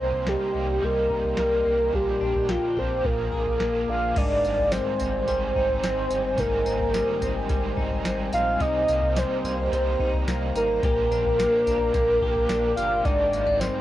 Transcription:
Already playing: overdriven electric guitar C3 G3 A#3 D#4, clean electric guitar C3 G3 D#4, ambient pad A#4 D#5 G5 C6, soft synth lead C5
0.00 sub bass C2, clean electric guitar A#3
0.13 floor tom
0.27 clean electric guitar D#4, soft synth lead G4, snare
0.54 sub bass C2, overdriven electric guitar G3 A#3 D#4, clean electric guitar A#3, floor tom
0.81 sub bass C2, overdriven electric guitar C3 G3 A#3 D#4, clean electric guitar G3, soft synth lead A#4, floor tom
1.10 sub bass C2, clean electric guitar D#4, kick
1.23 floor tom
1.36 sub bass C2, overdriven electric guitar C3 G3 A#3 D#4, clean electric guitar G3, soft synth lead A#4, snare
1.65 sub bass C2, clean electric guitar A#3
1.93 sub bass A#1, overdriven electric guitar A#2 D3 F3 A#3 D4 G4, clean electric guitar A#2, soft synth lead G4, ambient pad F5 D6, kick, floor tom
2.21 sub bass A#1, clean electric guitar D4
2.34 floor tom
2.49 soft synth lead F4, clean electric guitar G4, snare
2.75 sub bass A#1, overdriven electric guitar F3 A#3 D4 G4, clean electric guitar D4, soft synth lead C5, floor tom
3.04 sub bass A#1, clean electric guitar A#2, overdriven electric guitar F3 A#3 D4 G#4, soft synth lead A#4, ambient pad G#5, kick, floor tom
3.32 sub bass A#1, clean electric guitar G#4, kick
3.46 floor tom
3.59 sub bass A#1, overdriven electric guitar F3 A#3 D4 G#4, clean electric guitar A#3, snare
3.88 sub bass A#1, clean electric guitar D4, soft synth lead F5
4.14 sub bass G#1, overdriven electric guitar G#2 D#3 G3 C4, clean electric guitar G#2 D#4, ambient pad C5 G5 G#5, soft synth lead D5, kick, floor tom, crash, tambourine
4.19 overdriven electric guitar D#4
4.44 sub bass G#1, clean electric guitar C4, tambourine
4.57 floor tom
4.71 clean electric guitar G3, soft synth lead C5, snare, tambourine
4.99 sub bass G#1, clean electric guitar C4, floor tom, tambourine
5.26 sub bass G#1, overdriven electric guitar G#2 D#3 G3 C4 D#4, clean electric guitar G3, soft synth lead C5, floor tom, tambourine
5.54 sub bass G#1, overdriven electric guitar G3 C4 D#4, clean electric guitar D#4, kick
5.69 floor tom
5.83 sub bass G#1, clean electric guitar C4, snare, tambourine
6.10 sub bass G1, clean electric guitar D#4, tambourine
6.36 sub bass G#1, overdriven electric guitar G#2 D#3 G3 C4 D#4, clean electric guitar G#2 D#4, soft synth lead A#4, kick, floor tom, tambourine
6.66 sub bass G#1, clean electric guitar C4, tambourine
6.79 floor tom
6.92 overdriven electric guitar D#3 G3 C4 D#4, clean electric guitar G3, snare, tambourine
7.21 sub bass G#1, clean electric guitar C4, floor tom, tambourine
7.48 sub bass G#1, overdriven electric guitar G#2 D#3 G3 C4 D#4, clean electric guitar G3, kick, floor tom, tambourine
7.75 sub bass G#1, overdriven electric guitar G3 C4 D#4, clean electric guitar D#4, kick
7.91 floor tom
8.05 sub bass G#1, clean electric guitar C4, snare, tambourine
8.32 sub bass A#1, clean electric guitar D#4, soft synth lead F5, tambourine
8.58 sub bass C2, overdriven electric guitar C3 G3 A#3 D#4, clean electric guitar C3 D#4, soft synth lead D#5, ambient pad G5 A#5, kick, floor tom, tambourine
8.88 sub bass C2, clean electric guitar A#3, tambourine
9.02 floor tom
9.15 overdriven electric guitar C3 G3 A#3 D#4, clean electric guitar G3, soft synth lead C5, snare, tambourine
9.43 sub bass C2, clean electric guitar A#3, floor tom, tambourine
9.70 sub bass C2, overdriven electric guitar C3 G3 A#3, clean electric guitar G3, floor tom, tambourine
9.74 overdriven electric guitar D#4, soft synth lead C5
9.99 sub bass C2, clean electric guitar D#4, kick
10.14 floor tom
10.27 sub bass C2, clean electric guitar A#3, snare, tambourine
10.54 sub bass G#1, clean electric guitar D#4, soft synth lead A#4, tambourine
10.82 sub bass A#1, overdriven electric guitar A#2 D3 F3 A#3 D4 G4, clean electric guitar A#2 G4, ambient pad A#4 F5 D6, soft synth lead A#4, kick, floor tom, tambourine
11.10 sub bass A#1, clean electric guitar D4, tambourine
11.25 floor tom
11.38 overdriven electric guitar F3 A#3 D4 G4, clean electric guitar A#3, snare, tambourine
11.66 sub bass A#1, clean electric guitar D4, floor tom, tambourine
11.93 sub bass A#1, overdriven electric guitar A#2 D3 F3 A#3 D4 G4, clean electric guitar A#3, kick, floor tom, tambourine
12.21 sub bass A#1, overdriven electric guitar F3 A#3 D4 G4, clean electric guitar G4, kick
12.35 floor tom
12.49 sub bass A#1, clean electric guitar D4, snare, tambourine
12.76 sub bass G1, clean electric guitar G4, soft synth lead F5, tambourine
13.03 sub bass G#1, overdriven electric guitar G#2 D#3 G3 C4, clean electric guitar G#2 D#4, ambient pad C5 G#5, soft synth lead D5, kick, floor tom, tambourine
13.08 overdriven electric guitar D#4
13.32 sub bass G#1, clean electric guitar A#3, tambourine
13.46 clean electric guitar C4, floor tom
13.60 clean electric guitar G3, soft synth lead C5, snare, tambourine

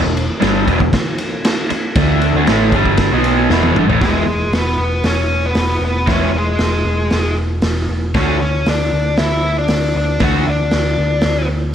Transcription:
0.04 picked electric bass E1, overdriven electric guitar E2 B2
0.17 ride
0.41 picked electric bass G1, overdriven electric guitar G2 D3 G3, snare, ride
0.67 picked electric bass E1, overdriven electric guitar E2 B2, kick, ride
0.80 picked electric bass E1, overdriven electric guitar E2 B2, kick
0.93 muted picked electric bass stroke, muted overdriven electric guitar stroke, kick, snare, ride
1.18 ride
1.45 snare, ride
1.70 muted overdriven electric guitar stroke, muted picked electric bass stroke, ride
1.95 picked electric bass D2, overdriven electric guitar D3 A3 D4, kick, snare, ride
2.21 ride
2.34 picked electric bass D2, overdriven electric guitar D3 A3
2.47 picked electric bass A1, overdriven electric guitar A2 E3 A3, snare, ride
2.72 picked electric bass G1, overdriven electric guitar G2 D3 G3, kick, ride
2.85 kick
2.97 kick, snare, ride
3.12 picked electric bass B1, overdriven electric guitar B2 F#3 B3
3.24 ride
3.49 picked electric bass E1, overdriven electric guitar E2 B2 E3, snare
3.63 high tom
3.75 picked electric bass G1, overdriven electric guitar G2 D3, mid tom
3.88 picked electric bass A1, overdriven electric guitar A2 E3, floor tom
4.01 picked electric bass E1, overdriven electric guitar E3 G#3 B3 E4, lead electric guitar G#3, kick, snare, open hi-hat
4.26 picked electric bass E1
4.52 picked electric bass E1, lead electric guitar B3, snare, open hi-hat
4.78 picked electric bass E1
5.03 picked electric bass E1, lead electric guitar C#4, snare, open hi-hat
5.46 lead electric guitar B3
5.55 picked electric bass E1, snare, open hi-hat
5.80 picked electric bass E1
5.85 lead electric guitar B3
6.07 picked electric bass E1, overdriven electric guitar E3 G#3 B3 E4, kick, snare, open hi-hat
6.12 lead electric guitar C#4
6.33 picked electric bass E1, lead electric guitar G#3
6.58 picked electric bass E1, snare, open hi-hat
6.85 picked electric bass E1
7.10 picked electric bass E1, snare, open hi-hat
7.62 picked electric bass E1, snare, open hi-hat
7.89 picked electric bass E1
8.14 picked electric bass D2, overdriven electric guitar D3 A3 D4 F#4, lead electric guitar C#4, kick, snare, open hi-hat
8.41 picked electric bass D2, lead electric guitar C#4
8.66 picked electric bass D2, lead electric guitar D4, snare, open hi-hat
8.92 picked electric bass D2
9.17 picked electric bass D2, lead electric guitar E4, snare, open hi-hat
9.58 lead electric guitar D4
9.68 picked electric bass D2, snare, open hi-hat
9.95 picked electric bass D2, lead electric guitar D4
10.20 picked electric bass D2, overdriven electric guitar D3 A3 D4, lead electric guitar F#4, kick, snare, open hi-hat
10.24 overdriven electric guitar F#4
10.47 picked electric bass D2, lead electric guitar D4
10.71 picked electric bass D2, snare, open hi-hat
10.98 picked electric bass D2
11.21 picked electric bass D2, snare, open hi-hat

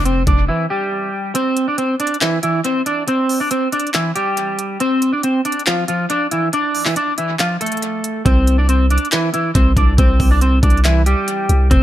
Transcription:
Already playing: 808-style bass F1
0.05 clean electric guitar C4 C5, closed hi-hat
0.27 808-style bass F1, clean electric guitar D4 D5, kick, closed hi-hat
0.48 clean electric guitar E3 E4
0.70 clean electric guitar G3 G4
1.35 clean electric guitar C4 C5, closed hi-hat
1.57 closed hi-hat
1.68 clean electric guitar D4 D5
1.78 clean electric guitar C4 C5, closed hi-hat
2.00 clean electric guitar D4 D5, closed hi-hat
2.07 closed hi-hat
2.14 closed hi-hat
2.21 clean electric guitar E3 E4, clap, closed hi-hat
2.43 clean electric guitar E3 E4, closed hi-hat
2.65 clean electric guitar C4 C5, closed hi-hat
2.86 clean electric guitar D4 D5, closed hi-hat
3.08 clean electric guitar C4 C5, closed hi-hat
3.29 open hi-hat
3.40 clean electric guitar D4 D5
3.51 clean electric guitar C4 C5, closed hi-hat
3.72 clean electric guitar D4 D5, closed hi-hat
3.80 closed hi-hat
3.87 closed hi-hat
3.94 clean electric guitar E3 E4, clap, closed hi-hat
4.15 clean electric guitar G3 G4, closed hi-hat
4.37 closed hi-hat
4.59 closed hi-hat
4.80 clean electric guitar C4 C5, closed hi-hat
5.02 closed hi-hat
5.13 clean electric guitar D4 D5
5.23 clean electric guitar C4 C5, closed hi-hat
5.45 clean electric guitar D4 D5, closed hi-hat
5.52 closed hi-hat
5.59 closed hi-hat
5.67 clean electric guitar F3 F4, clap, closed hi-hat
5.88 clean electric guitar F3 F4, closed hi-hat
6.10 clean electric guitar D4 D5, closed hi-hat
6.31 clean electric guitar E3 E4, closed hi-hat
6.53 clean electric guitar D4 D5, closed hi-hat
6.75 open hi-hat
6.85 clean electric guitar E3 E4, clap
6.96 clean electric guitar D4 D5, closed hi-hat
7.18 clean electric guitar E3 E4, closed hi-hat
7.39 clean electric guitar F3 F4, clap, closed hi-hat
7.61 clean electric guitar A3 A4, closed hi-hat
7.66 closed hi-hat
7.72 closed hi-hat
7.77 closed hi-hat
7.82 closed hi-hat
8.04 closed hi-hat
8.26 808-style bass C2, clean electric guitar C4 C5, kick, closed hi-hat
8.47 closed hi-hat
8.58 clean electric guitar D4 D5
8.69 clean electric guitar C4 C5, closed hi-hat
8.90 clean electric guitar D4 D5, closed hi-hat
8.98 closed hi-hat
9.05 closed hi-hat
9.12 clean electric guitar E3 E4, clap, closed hi-hat
9.34 clean electric guitar E3 E4, closed hi-hat
9.55 808-style bass C2, clean electric guitar C4 C5, kick, closed hi-hat
9.77 808-style bass C2, clean electric guitar D4 D5, kick, closed hi-hat
9.98 808-style bass C2, clean electric guitar C4 C5, kick, closed hi-hat
10.20 808-style bass C2, kick, open hi-hat
10.31 clean electric guitar D4 D5
10.41 clean electric guitar C4 C5, closed hi-hat
10.63 808-style bass C2, clean electric guitar D4 D5, kick, closed hi-hat
10.70 closed hi-hat
10.77 closed hi-hat
10.85 clean electric guitar E3 E4, clap, closed hi-hat
11.06 clean electric guitar G3 G4, closed hi-hat
11.28 closed hi-hat
11.49 808-style bass C2, closed hi-hat
11.71 808-style bass F1, clean electric guitar C4 C5, kick, closed hi-hat

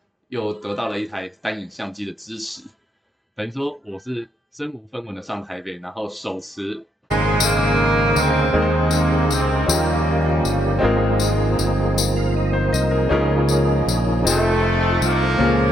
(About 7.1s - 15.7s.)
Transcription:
Already playing: fingered electric bass G#1, grand piano A#2 C#3 C4 D#4 G#4 A#4, tonewheel organ C#3 A#3 D#4 G#4 C5, horn section G#3
7.40 horn section C#3 A#3 D#4, tambourine
8.16 fingered electric bass D2, horn section C4, tambourine
8.53 fingered electric bass D#2, grand piano D#3 G#3 C4 D#4 G#4 A#4, tonewheel organ C4 D#4 G#4
8.57 horn section C3 D#3 G#3
8.62 grand piano C5
8.91 tambourine
8.95 horn section A#3
9.30 fingered electric bass C#2, horn section C4, tambourine
9.66 fingered electric bass D#2, grand piano D#3 C#4 D#4 F4 G4 G#4, tonewheel organ F3 A#3 C#4 D#4 G4, tambourine
9.71 horn section C#3 G3 A#3
9.75 grand piano A#4
10.44 fingered electric bass G1, tambourine
10.79 grand piano G#3 C4 D#4 F4
10.83 fingered electric bass G#1, tonewheel organ F3 A#3 B3 D#4 G#4, grand piano G#4 A#4
10.90 tonewheel organ C4
11.20 tambourine
11.59 fingered electric bass G1, tambourine
11.98 tambourine
12.16 tonewheel organ F5
12.36 tonewheel organ D#5
12.53 grand piano C5, tonewheel organ C5
12.73 fingered electric bass C2, tonewheel organ A#4, grand piano D#5, tambourine
12.91 tonewheel organ G#4, grand piano A#4
13.09 fingered electric bass C#2, grand piano C#3 C#4 D#4 F4 G#4 A#4, tonewheel organ E3 A#3 C#4 D#4 G#4
13.19 tonewheel organ F3
13.49 tambourine
13.87 fingered electric bass A#1, tambourine
14.24 fingered electric bass F1, horn section C3 D#3 A3, tonewheel organ F3 C4 D#4 A4, grand piano C4 D#4 F4 G#4 C5, tambourine
14.34 grand piano A4
15.01 fingered electric bass C2, horn section F3 A#3, tambourine
15.37 fingered electric bass C#2, grand piano A#2 A#3 C#4 F4
15.42 tonewheel organ F3 G#3 A#3 C#4 G#4, grand piano G#4 A#4

